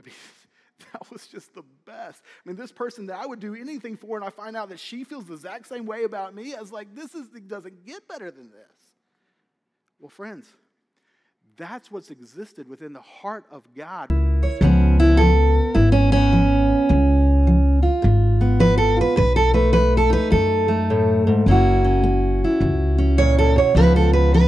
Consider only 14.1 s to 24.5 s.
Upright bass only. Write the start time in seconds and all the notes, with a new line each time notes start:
Already playing: C#2
14.61 C#2
15.76 G#1
16.90 C#2
18.04 G#1
19.18 B1
20.32 F#2
21.46 F#1
22.61 C#2
23.75 C#2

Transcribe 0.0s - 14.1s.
mean, that was just the best. I mean, this person that I would do anything for, and I find out that she feels the exact same way about me, I was like, this is, doesn't get better than this. Well, friends, that's what's existed within the heart of God,